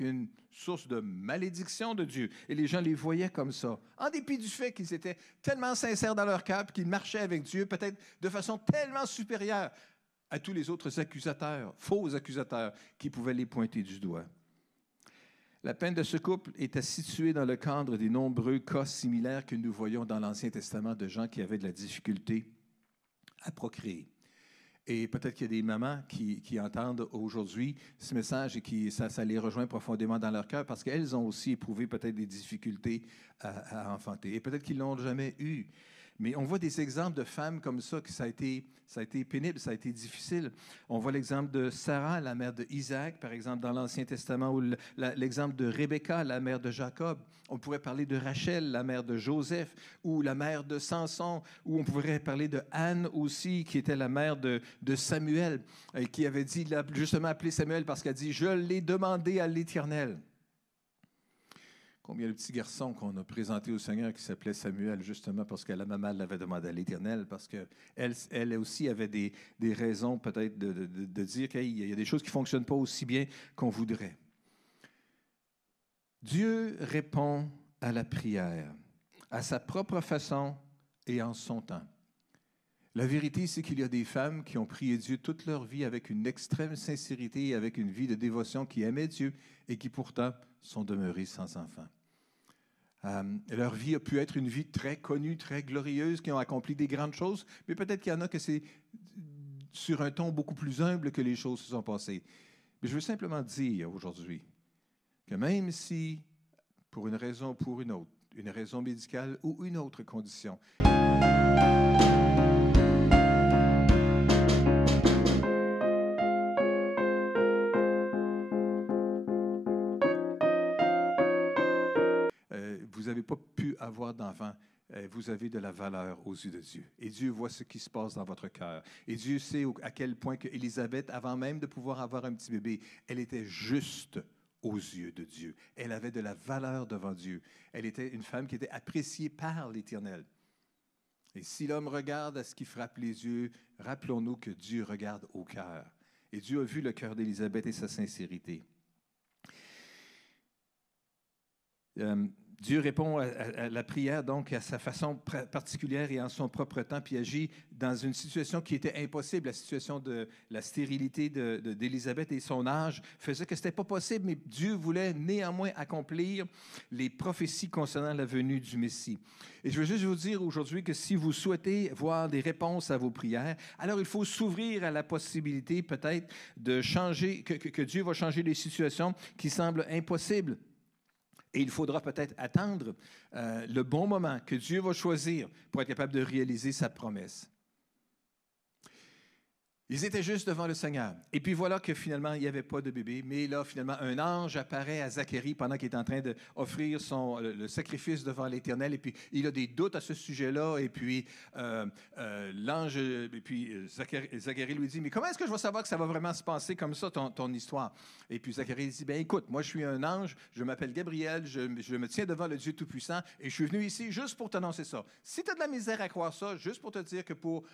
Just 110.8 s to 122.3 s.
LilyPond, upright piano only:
\new Staff \with { instrumentName = "Upright piano" } { \time 6/8 \key f \minor \tempo 4. = 52 <des' ees' f'>8 <des' ees' f'>8 <des' ees' f'>8 <des' ees' f'>8 <des' ees' f'>8 <des' ees' f'>8 | <des' ees' f'>8 <des' ees' f'>8 <des' ees' f'>8 <des' ees' f'>8 <des' ees' f'>8 <des' ees' f'>8 | <aes c' f'>8 <aes c' f'>8 <aes c' f'>8 <aes c' f'>8 <aes c' f'>8 <aes c' f'>8 | <aes c' f'>8 <aes c' f'>8 <aes c' f'>8 <aes c' f'>8 <aes c' f'>8 <aes c' f'>8 |
<f des' ees'>8 <f des' ees'>8 <f des' ees'>8 <f des' ees'>8 <f des' ees'>8 <f des' ees'>8 | }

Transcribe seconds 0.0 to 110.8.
une source de malédiction de Dieu. Et les gens les voyaient comme ça, en dépit du fait qu'ils étaient tellement sincères dans leur cœur, qu'ils marchaient avec Dieu, peut-être de façon tellement supérieure à tous les autres accusateurs, faux accusateurs, qui pouvaient les pointer du doigt. La peine de ce couple était située dans le cadre des nombreux cas similaires que nous voyons dans l'Ancien Testament de gens qui avaient de la difficulté à procréer. Et peut-être qu'il y a des mamans qui, entendent aujourd'hui ce message et qui ça, les rejoint profondément dans leur cœur parce qu'elles ont aussi éprouvé peut-être des difficultés à, à enfanter. Et peut-être qu'ils l'ont jamais eu. Mais on voit des exemples de femmes comme ça, que ça a été, ça a été pénible, ça a été difficile. On voit l'exemple de Sarah, la mère de Isaac, par exemple, dans l'Ancien Testament, ou l'exemple de Rebecca, la mère de Jacob. On pourrait parler de Rachel, la mère de Joseph, ou la mère de Samson, ou on pourrait parler de Anne aussi, qui était la mère de, Samuel, qui avait dit, justement appelé Samuel parce qu'elle dit, je l'ai demandé à l'Éternel. Combien de petits garçons qu'on a présentés au Seigneur qui s'appelait Samuel, justement parce que la maman l'avait demandé à l'Éternel, parce qu'elle elle aussi avait des, raisons peut-être de, dire qu'il y a des choses qui ne fonctionnent pas aussi bien qu'on voudrait. Dieu répond à la prière, à sa propre façon et en son temps. La vérité, c'est qu'il y a des femmes qui ont prié Dieu toute leur vie avec une extrême sincérité et avec une vie de dévotion qui aimaient Dieu et qui pourtant sont demeurées sans enfants. Euh, leur vie a pu être une vie très connue, très glorieuse, qui ont accompli des grandes choses, mais peut-être qu'il y en a que c'est sur un ton beaucoup plus humble que les choses se sont passées. Mais je veux simplement dire aujourd'hui que même si, pour une raison ou pour une autre, une raison médicale ou une autre condition,